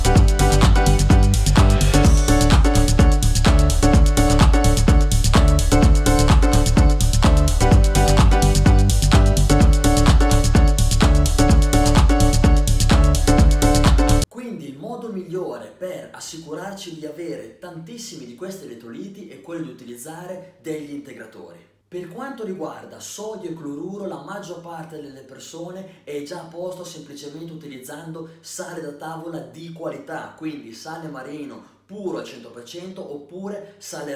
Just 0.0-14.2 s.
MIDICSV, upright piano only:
0, 0, Header, 1, 2, 480
1, 0, Start_track
1, 0, Key_signature, 2, "major"
1, 0, Tempo, 472441
1, 158, Time_signature, 4, 2, 24, 8
1, 14465, End_track
2, 0, Start_track
2, 0, Title_t, "Upright piano"
2, 0, Program_c, 0, 0
2, 48, Note_on_c, 0, 55, 84
2, 48, Note_on_c, 0, 62, 72
2, 48, Note_on_c, 0, 67, 76
2, 48, Note_on_c, 0, 71, 73
2, 48, Note_on_c, 0, 78, 90
2, 372, Note_off_c, 0, 55, 0
2, 372, Note_off_c, 0, 62, 0
2, 372, Note_off_c, 0, 67, 0
2, 372, Note_off_c, 0, 71, 0
2, 372, Note_off_c, 0, 78, 0
2, 399, Note_on_c, 0, 55, 93
2, 399, Note_on_c, 0, 62, 81
2, 399, Note_on_c, 0, 67, 86
2, 399, Note_on_c, 0, 71, 79
2, 399, Note_on_c, 0, 78, 100
2, 573, Note_off_c, 0, 55, 0
2, 573, Note_off_c, 0, 62, 0
2, 573, Note_off_c, 0, 67, 0
2, 573, Note_off_c, 0, 71, 0
2, 573, Note_off_c, 0, 78, 0
2, 768, Note_on_c, 0, 55, 96
2, 768, Note_on_c, 0, 62, 92
2, 768, Note_on_c, 0, 67, 91
2, 768, Note_on_c, 0, 71, 90
2, 768, Note_on_c, 0, 78, 113
2, 931, Note_off_c, 0, 62, 0
2, 932, Note_off_c, 0, 55, 0
2, 932, Note_off_c, 0, 67, 0
2, 932, Note_off_c, 0, 71, 0
2, 932, Note_off_c, 0, 78, 0
2, 1119, Note_on_c, 0, 55, 96
2, 1119, Note_on_c, 0, 62, 90
2, 1119, Note_on_c, 0, 67, 92
2, 1119, Note_on_c, 0, 71, 88
2, 1119, Note_on_c, 0, 78, 109
2, 1232, Note_off_c, 0, 71, 0
2, 1233, Note_off_c, 0, 55, 0
2, 1233, Note_off_c, 0, 62, 0
2, 1233, Note_off_c, 0, 67, 0
2, 1233, Note_off_c, 0, 78, 0
2, 1598, Note_on_c, 0, 55, 90
2, 1598, Note_on_c, 0, 62, 90
2, 1598, Note_on_c, 0, 67, 82
2, 1598, Note_on_c, 0, 71, 86
2, 1599, Note_on_c, 0, 76, 97
2, 1773, Note_off_c, 0, 55, 0
2, 1773, Note_off_c, 0, 62, 0
2, 1773, Note_off_c, 0, 67, 0
2, 1773, Note_off_c, 0, 71, 0
2, 1773, Note_off_c, 0, 76, 0
2, 1967, Note_on_c, 0, 50, 78
2, 1967, Note_on_c, 0, 62, 72
2, 1967, Note_on_c, 0, 69, 76
2, 1967, Note_on_c, 0, 73, 78
2, 1967, Note_on_c, 0, 78, 89
2, 2291, Note_off_c, 0, 50, 0
2, 2291, Note_off_c, 0, 62, 0
2, 2291, Note_off_c, 0, 69, 0
2, 2291, Note_off_c, 0, 78, 0
2, 2292, Note_off_c, 0, 73, 0
2, 2317, Note_on_c, 0, 50, 90
2, 2317, Note_on_c, 0, 69, 88
2, 2318, Note_on_c, 0, 62, 85
2, 2318, Note_on_c, 0, 73, 82
2, 2318, Note_on_c, 0, 78, 98
2, 2493, Note_off_c, 0, 50, 0
2, 2493, Note_off_c, 0, 62, 0
2, 2493, Note_off_c, 0, 69, 0
2, 2493, Note_off_c, 0, 73, 0
2, 2493, Note_off_c, 0, 78, 0
2, 2687, Note_on_c, 0, 50, 101
2, 2687, Note_on_c, 0, 62, 88
2, 2687, Note_on_c, 0, 69, 88
2, 2687, Note_on_c, 0, 73, 90
2, 2687, Note_on_c, 0, 78, 108
2, 2851, Note_off_c, 0, 50, 0
2, 2851, Note_off_c, 0, 62, 0
2, 2851, Note_off_c, 0, 69, 0
2, 2851, Note_off_c, 0, 73, 0
2, 2851, Note_off_c, 0, 78, 0
2, 3038, Note_on_c, 0, 50, 97
2, 3038, Note_on_c, 0, 62, 91
2, 3038, Note_on_c, 0, 69, 95
2, 3038, Note_on_c, 0, 73, 95
2, 3038, Note_on_c, 0, 78, 111
2, 3152, Note_off_c, 0, 50, 0
2, 3152, Note_off_c, 0, 62, 0
2, 3152, Note_off_c, 0, 69, 0
2, 3152, Note_off_c, 0, 73, 0
2, 3152, Note_off_c, 0, 78, 0
2, 3518, Note_on_c, 0, 50, 93
2, 3518, Note_on_c, 0, 62, 87
2, 3518, Note_on_c, 0, 69, 87
2, 3518, Note_on_c, 0, 73, 87
2, 3518, Note_on_c, 0, 76, 104
2, 3693, Note_off_c, 0, 50, 0
2, 3693, Note_off_c, 0, 62, 0
2, 3693, Note_off_c, 0, 69, 0
2, 3693, Note_off_c, 0, 73, 0
2, 3693, Note_off_c, 0, 76, 0
2, 3887, Note_on_c, 0, 50, 84
2, 3887, Note_on_c, 0, 62, 76
2, 3887, Note_on_c, 0, 69, 77
2, 3887, Note_on_c, 0, 73, 75
2, 3887, Note_on_c, 0, 78, 87
2, 4211, Note_off_c, 0, 50, 0
2, 4211, Note_off_c, 0, 62, 0
2, 4211, Note_off_c, 0, 69, 0
2, 4211, Note_off_c, 0, 73, 0
2, 4211, Note_off_c, 0, 78, 0
2, 4238, Note_on_c, 0, 50, 93
2, 4238, Note_on_c, 0, 62, 84
2, 4238, Note_on_c, 0, 69, 83
2, 4238, Note_on_c, 0, 73, 85
2, 4238, Note_on_c, 0, 78, 106
2, 4413, Note_off_c, 0, 50, 0
2, 4413, Note_off_c, 0, 62, 0
2, 4413, Note_off_c, 0, 69, 0
2, 4413, Note_off_c, 0, 73, 0
2, 4413, Note_off_c, 0, 78, 0
2, 4607, Note_on_c, 0, 50, 100
2, 4607, Note_on_c, 0, 62, 89
2, 4607, Note_on_c, 0, 69, 88
2, 4607, Note_on_c, 0, 73, 87
2, 4607, Note_on_c, 0, 78, 108
2, 4771, Note_off_c, 0, 50, 0
2, 4771, Note_off_c, 0, 62, 0
2, 4771, Note_off_c, 0, 69, 0
2, 4771, Note_off_c, 0, 73, 0
2, 4771, Note_off_c, 0, 78, 0
2, 4957, Note_on_c, 0, 69, 91
2, 4958, Note_on_c, 0, 50, 98
2, 4958, Note_on_c, 0, 62, 93
2, 4958, Note_on_c, 0, 73, 90
2, 4958, Note_on_c, 0, 78, 105
2, 5072, Note_off_c, 0, 50, 0
2, 5072, Note_off_c, 0, 62, 0
2, 5072, Note_off_c, 0, 69, 0
2, 5072, Note_off_c, 0, 73, 0
2, 5072, Note_off_c, 0, 78, 0
2, 5438, Note_on_c, 0, 50, 93
2, 5438, Note_on_c, 0, 62, 83
2, 5438, Note_on_c, 0, 69, 84
2, 5438, Note_on_c, 0, 73, 83
2, 5438, Note_on_c, 0, 76, 108
2, 5613, Note_off_c, 0, 50, 0
2, 5613, Note_off_c, 0, 62, 0
2, 5613, Note_off_c, 0, 69, 0
2, 5613, Note_off_c, 0, 73, 0
2, 5613, Note_off_c, 0, 76, 0
2, 5807, Note_on_c, 0, 50, 81
2, 5807, Note_on_c, 0, 62, 77
2, 5807, Note_on_c, 0, 69, 73
2, 5807, Note_on_c, 0, 72, 76
2, 5807, Note_on_c, 0, 78, 92
2, 6131, Note_off_c, 0, 50, 0
2, 6131, Note_off_c, 0, 62, 0
2, 6131, Note_off_c, 0, 69, 0
2, 6131, Note_off_c, 0, 72, 0
2, 6131, Note_off_c, 0, 78, 0
2, 6158, Note_on_c, 0, 50, 90
2, 6158, Note_on_c, 0, 69, 84
2, 6158, Note_on_c, 0, 72, 86
2, 6159, Note_on_c, 0, 62, 81
2, 6159, Note_on_c, 0, 78, 106
2, 6333, Note_off_c, 0, 50, 0
2, 6333, Note_off_c, 0, 62, 0
2, 6333, Note_off_c, 0, 69, 0
2, 6333, Note_off_c, 0, 72, 0
2, 6333, Note_off_c, 0, 78, 0
2, 6528, Note_on_c, 0, 50, 95
2, 6528, Note_on_c, 0, 62, 89
2, 6528, Note_on_c, 0, 69, 92
2, 6528, Note_on_c, 0, 72, 93
2, 6528, Note_on_c, 0, 78, 109
2, 6692, Note_off_c, 0, 50, 0
2, 6692, Note_off_c, 0, 62, 0
2, 6692, Note_off_c, 0, 69, 0
2, 6692, Note_off_c, 0, 72, 0
2, 6692, Note_off_c, 0, 78, 0
2, 6879, Note_on_c, 0, 50, 98
2, 6879, Note_on_c, 0, 62, 92
2, 6879, Note_on_c, 0, 69, 88
2, 6879, Note_on_c, 0, 72, 92
2, 6879, Note_on_c, 0, 78, 109
2, 6992, Note_off_c, 0, 62, 0
2, 6993, Note_off_c, 0, 50, 0
2, 6993, Note_off_c, 0, 69, 0
2, 6993, Note_off_c, 0, 72, 0
2, 6993, Note_off_c, 0, 78, 0
2, 7359, Note_on_c, 0, 50, 96
2, 7359, Note_on_c, 0, 62, 85
2, 7359, Note_on_c, 0, 69, 88
2, 7359, Note_on_c, 0, 72, 87
2, 7359, Note_on_c, 0, 76, 104
2, 7533, Note_off_c, 0, 62, 0
2, 7533, Note_off_c, 0, 69, 0
2, 7533, Note_off_c, 0, 72, 0
2, 7533, Note_off_c, 0, 76, 0
2, 7534, Note_off_c, 0, 50, 0
2, 7728, Note_on_c, 0, 55, 80
2, 7728, Note_on_c, 0, 62, 74
2, 7728, Note_on_c, 0, 67, 74
2, 7728, Note_on_c, 0, 71, 74
2, 7728, Note_on_c, 0, 78, 87
2, 8052, Note_off_c, 0, 55, 0
2, 8052, Note_off_c, 0, 62, 0
2, 8052, Note_off_c, 0, 67, 0
2, 8052, Note_off_c, 0, 71, 0
2, 8052, Note_off_c, 0, 78, 0
2, 8078, Note_on_c, 0, 55, 91
2, 8078, Note_on_c, 0, 62, 84
2, 8078, Note_on_c, 0, 67, 84
2, 8078, Note_on_c, 0, 71, 84
2, 8078, Note_on_c, 0, 78, 101
2, 8253, Note_off_c, 0, 55, 0
2, 8253, Note_off_c, 0, 62, 0
2, 8253, Note_off_c, 0, 67, 0
2, 8253, Note_off_c, 0, 71, 0
2, 8253, Note_off_c, 0, 78, 0
2, 8447, Note_on_c, 0, 55, 98
2, 8447, Note_on_c, 0, 62, 93
2, 8447, Note_on_c, 0, 67, 95
2, 8447, Note_on_c, 0, 71, 91
2, 8447, Note_on_c, 0, 78, 110
2, 8611, Note_off_c, 0, 55, 0
2, 8611, Note_off_c, 0, 62, 0
2, 8611, Note_off_c, 0, 67, 0
2, 8611, Note_off_c, 0, 71, 0
2, 8611, Note_off_c, 0, 78, 0
2, 8798, Note_on_c, 0, 55, 101
2, 8798, Note_on_c, 0, 62, 90
2, 8798, Note_on_c, 0, 67, 88
2, 8798, Note_on_c, 0, 71, 92
2, 8798, Note_on_c, 0, 78, 112
2, 8912, Note_off_c, 0, 55, 0
2, 8912, Note_off_c, 0, 62, 0
2, 8912, Note_off_c, 0, 67, 0
2, 8912, Note_off_c, 0, 71, 0
2, 8912, Note_off_c, 0, 78, 0
2, 9278, Note_on_c, 0, 55, 95
2, 9278, Note_on_c, 0, 62, 87
2, 9278, Note_on_c, 0, 67, 88
2, 9278, Note_on_c, 0, 71, 83
2, 9278, Note_on_c, 0, 76, 101
2, 9453, Note_off_c, 0, 55, 0
2, 9453, Note_off_c, 0, 62, 0
2, 9453, Note_off_c, 0, 67, 0
2, 9453, Note_off_c, 0, 71, 0
2, 9453, Note_off_c, 0, 76, 0
2, 9647, Note_on_c, 0, 50, 79
2, 9647, Note_on_c, 0, 62, 75
2, 9648, Note_on_c, 0, 69, 77
2, 9648, Note_on_c, 0, 73, 72
2, 9648, Note_on_c, 0, 78, 92
2, 9972, Note_off_c, 0, 50, 0
2, 9972, Note_off_c, 0, 62, 0
2, 9972, Note_off_c, 0, 69, 0
2, 9972, Note_off_c, 0, 73, 0
2, 9972, Note_off_c, 0, 78, 0
2, 9998, Note_on_c, 0, 50, 93
2, 9998, Note_on_c, 0, 62, 82
2, 9998, Note_on_c, 0, 69, 86
2, 9998, Note_on_c, 0, 73, 85
2, 9998, Note_on_c, 0, 78, 101
2, 10173, Note_off_c, 0, 50, 0
2, 10173, Note_off_c, 0, 62, 0
2, 10173, Note_off_c, 0, 69, 0
2, 10173, Note_off_c, 0, 73, 0
2, 10173, Note_off_c, 0, 78, 0
2, 10367, Note_on_c, 0, 50, 96
2, 10367, Note_on_c, 0, 62, 94
2, 10367, Note_on_c, 0, 69, 87
2, 10367, Note_on_c, 0, 73, 88
2, 10367, Note_on_c, 0, 78, 106
2, 10531, Note_off_c, 0, 50, 0
2, 10531, Note_off_c, 0, 62, 0
2, 10531, Note_off_c, 0, 69, 0
2, 10531, Note_off_c, 0, 73, 0
2, 10531, Note_off_c, 0, 78, 0
2, 10718, Note_on_c, 0, 50, 97
2, 10718, Note_on_c, 0, 62, 90
2, 10718, Note_on_c, 0, 69, 92
2, 10719, Note_on_c, 0, 73, 93
2, 10719, Note_on_c, 0, 78, 113
2, 10832, Note_off_c, 0, 50, 0
2, 10832, Note_off_c, 0, 62, 0
2, 10832, Note_off_c, 0, 69, 0
2, 10832, Note_off_c, 0, 73, 0
2, 10832, Note_off_c, 0, 78, 0
2, 11198, Note_on_c, 0, 50, 93
2, 11198, Note_on_c, 0, 62, 85
2, 11198, Note_on_c, 0, 69, 91
2, 11198, Note_on_c, 0, 73, 85
2, 11198, Note_on_c, 0, 76, 102
2, 11373, Note_off_c, 0, 50, 0
2, 11373, Note_off_c, 0, 62, 0
2, 11373, Note_off_c, 0, 69, 0
2, 11373, Note_off_c, 0, 73, 0
2, 11373, Note_off_c, 0, 76, 0
2, 11567, Note_on_c, 0, 50, 86
2, 11567, Note_on_c, 0, 62, 72
2, 11567, Note_on_c, 0, 69, 74
2, 11567, Note_on_c, 0, 73, 75
2, 11567, Note_on_c, 0, 78, 90
2, 11891, Note_off_c, 0, 50, 0
2, 11891, Note_off_c, 0, 62, 0
2, 11891, Note_off_c, 0, 69, 0
2, 11891, Note_off_c, 0, 73, 0
2, 11891, Note_off_c, 0, 78, 0
2, 11918, Note_on_c, 0, 50, 90
2, 11918, Note_on_c, 0, 62, 82
2, 11918, Note_on_c, 0, 69, 84
2, 11918, Note_on_c, 0, 73, 87
2, 11918, Note_on_c, 0, 78, 105
2, 12093, Note_off_c, 0, 50, 0
2, 12093, Note_off_c, 0, 62, 0
2, 12093, Note_off_c, 0, 69, 0
2, 12093, Note_off_c, 0, 73, 0
2, 12093, Note_off_c, 0, 78, 0
2, 12287, Note_on_c, 0, 62, 91
2, 12287, Note_on_c, 0, 69, 88
2, 12287, Note_on_c, 0, 73, 91
2, 12287, Note_on_c, 0, 78, 113
2, 12288, Note_on_c, 0, 50, 97
2, 12451, Note_off_c, 0, 50, 0
2, 12451, Note_off_c, 0, 62, 0
2, 12451, Note_off_c, 0, 69, 0
2, 12451, Note_off_c, 0, 73, 0
2, 12451, Note_off_c, 0, 78, 0
2, 12638, Note_on_c, 0, 50, 104
2, 12638, Note_on_c, 0, 62, 89
2, 12638, Note_on_c, 0, 69, 92
2, 12638, Note_on_c, 0, 73, 91
2, 12638, Note_on_c, 0, 78, 112
2, 12752, Note_off_c, 0, 50, 0
2, 12752, Note_off_c, 0, 62, 0
2, 12752, Note_off_c, 0, 69, 0
2, 12752, Note_off_c, 0, 73, 0
2, 12752, Note_off_c, 0, 78, 0
2, 13118, Note_on_c, 0, 50, 92
2, 13118, Note_on_c, 0, 62, 86
2, 13118, Note_on_c, 0, 69, 87
2, 13118, Note_on_c, 0, 73, 88
2, 13118, Note_on_c, 0, 76, 104
2, 13293, Note_off_c, 0, 50, 0
2, 13293, Note_off_c, 0, 62, 0
2, 13293, Note_off_c, 0, 69, 0
2, 13293, Note_off_c, 0, 73, 0
2, 13293, Note_off_c, 0, 76, 0
2, 13488, Note_on_c, 0, 50, 82
2, 13488, Note_on_c, 0, 62, 73
2, 13488, Note_on_c, 0, 69, 77
2, 13488, Note_on_c, 0, 72, 75
2, 13488, Note_on_c, 0, 78, 92
2, 13812, Note_off_c, 0, 50, 0
2, 13812, Note_off_c, 0, 62, 0
2, 13812, Note_off_c, 0, 69, 0
2, 13812, Note_off_c, 0, 72, 0
2, 13812, Note_off_c, 0, 78, 0
2, 13838, Note_on_c, 0, 62, 84
2, 13839, Note_on_c, 0, 50, 93
2, 13839, Note_on_c, 0, 69, 83
2, 13839, Note_on_c, 0, 72, 86
2, 13839, Note_on_c, 0, 78, 100
2, 14013, Note_off_c, 0, 50, 0
2, 14013, Note_off_c, 0, 62, 0
2, 14013, Note_off_c, 0, 69, 0
2, 14013, Note_off_c, 0, 72, 0
2, 14013, Note_off_c, 0, 78, 0
2, 14207, Note_on_c, 0, 50, 96
2, 14207, Note_on_c, 0, 62, 87
2, 14207, Note_on_c, 0, 69, 88
2, 14207, Note_on_c, 0, 72, 94
2, 14207, Note_on_c, 0, 78, 107
2, 14371, Note_off_c, 0, 50, 0
2, 14371, Note_off_c, 0, 62, 0
2, 14371, Note_off_c, 0, 69, 0
2, 14371, Note_off_c, 0, 72, 0
2, 14371, Note_off_c, 0, 78, 0
2, 14465, End_track
0, 0, End_of_file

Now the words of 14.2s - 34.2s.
Quindi il modo migliore per assicurarci di avere tantissimi di questi elettroliti è quello di utilizzare degli integratori. Per quanto riguarda sodio e cloruro, la maggior parte delle persone è già a posto semplicemente utilizzando sale da tavola di qualità, quindi sale marino, puro al 100% oppure sale